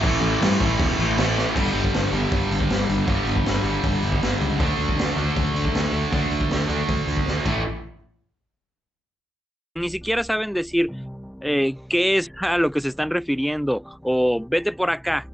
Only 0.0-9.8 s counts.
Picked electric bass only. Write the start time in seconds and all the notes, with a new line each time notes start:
0.03 A1
0.21 A1
0.41 G2
0.60 A1
0.79 E1
0.99 A1
1.18 A1
1.55 G1
1.74 G1
1.94 G1
2.12 G1
2.32 G1
2.51 G1
2.70 G1
2.89 G1
3.07 G1
3.26 G1
3.45 G1
3.64 G1
3.83 G1
4.03 G1
4.21 G1
4.42 C#2
4.60 D2
4.79 D2
4.97 D2
5.16 D2
5.37 D2
5.54 D2
5.74 D2
5.93 D2
6.12 D2
6.31 D2
6.51 D2
6.69 D2
6.89 D2
7.08 D2
7.26 D2
7.46 A1